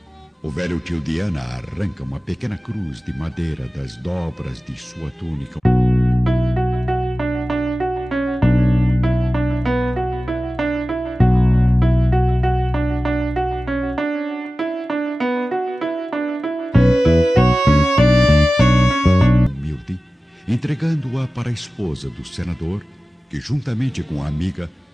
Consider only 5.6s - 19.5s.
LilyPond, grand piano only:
\new Staff \with { instrumentName = "Grand piano" } { \time 9/8 \key b \minor \tempo 4. = 65 fis'4 e'8 fis'8 fis'8 d'8 d'8 fis'8 cis'8 | d'4 e'8 d'8 b8 fis'8 e'8 d'8 e'8 | fis'4 e'8 fis'8 fis'8 d'8 d'8 fis'8 cis'8 | d'4 e'8 d'8 b8 fis'8 e'8 d'8 e'8 |
cis'8 e'8 fis'8 cis'8 d'4 d'8 cis'8 d'8 | }